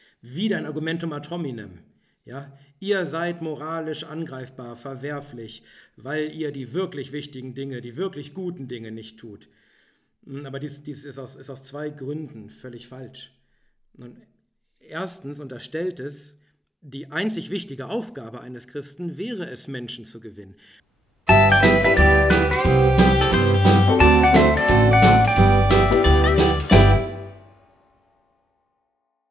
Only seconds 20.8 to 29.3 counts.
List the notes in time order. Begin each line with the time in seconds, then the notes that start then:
21.28 G1 G3 B3 E4 G4 E5 A5, ride
21.51 D5 G5
21.62 G3 B3 E4 G4 B4 E5, snare, hi-hat pedal, ride
21.82 D4 E4 G4 B4 E5, ride
21.95 D2 G3 B3 E4 G4 D5, ride
22.30 G3 B3 E4 G4 B4, snare, hi-hat pedal, ride
22.51 G4 C5, ride
22.64 C2 C3 G3 B3 E4 G4, ride
22.97 C3 G3 B3 E4 G4, snare, hi-hat pedal, ride
23.20 A4, snare
23.30 G2 C3 G3 B3 E4 G4 C5, ride
23.54 G4
23.64 C3 G3 B3 E4 G4, snare, hi-hat pedal, ride
23.88 C4 D4 F#4 A4
24.00 D2 D3 A3 C4 F#4 A4 D5 A5, ride
24.22 D5 F#5
24.32 D3 A3 C4 D4 F#4 A4 C5 E5, snare, hi-hat pedal, ride
24.57 A4 D5, ride
24.68 A1 D3 A3 C4 F#4 A4, ride
24.91 D5 F#5
25.02 D3 A3 C4 F#4 A4, snare, hi-hat pedal, ride
25.24 D5 G5, ride
25.36 G1 G3 B3 E4 G4, ride
25.70 G3 B3 E4 G4 E5, snare, hi-hat pedal, ride
25.90 B3 D4 E4 G4, ride
26.04 D2 G3 B3 E4 G4 D5, ride
26.24 E5
26.36 G3 B3 E4 G4 D5, snare, hi-hat pedal, ride
26.60 ride
26.70 G1 G3 B3 D4 E4 G4 D5 G5, snare, splash
26.74 G4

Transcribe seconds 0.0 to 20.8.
Wieder ein Argumentum ad hominem. Ja, ihr seid moralisch angreifbar, verwerflich, weil ihr die wirklich wichtigen Dinge, die wirklich guten Dinge nicht tut. Hm, aber dies, dies ist, aus, ist aus zwei Gründen völlig falsch. Nun, Erstens unterstellt es, die einzig wichtige Aufgabe eines Christen wäre es, Menschen zu gewinnen.